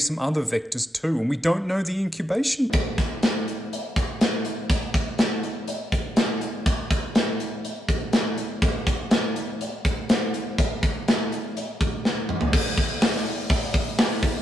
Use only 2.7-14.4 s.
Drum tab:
CC |----------------|----------------|----------------|----------------|
HH |x-x-x-x-x-x-x-x-|x-x-x-x-x-x-x-x-|x-x-x-x-x-x-x-x-|x-x-x-x-x-x-x-x-|
SD |--o-o-------o---|----o-------o---|----o-------o---|----o-------o---|
T2 |----------------|----------------|----------------|----------------|
FT |----------------|----------------|----------------|----------------|
BD |o-o-------o-----|o-o-------o-----|o-o-------o-----|o-o-------o-----|

CC |----------------|x---------------|
HH |x-x-x-x-x-x-----|--o-o-o-o-o-o-o-|
SD |----o-------o---|----oo------o---|
T2 |--------------o-|----------------|
FT |---------------o|----------------|
BD |o-o-------o-----|o-o-----o-o---o-|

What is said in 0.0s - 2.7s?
some other vectors too, and we don't know the incubation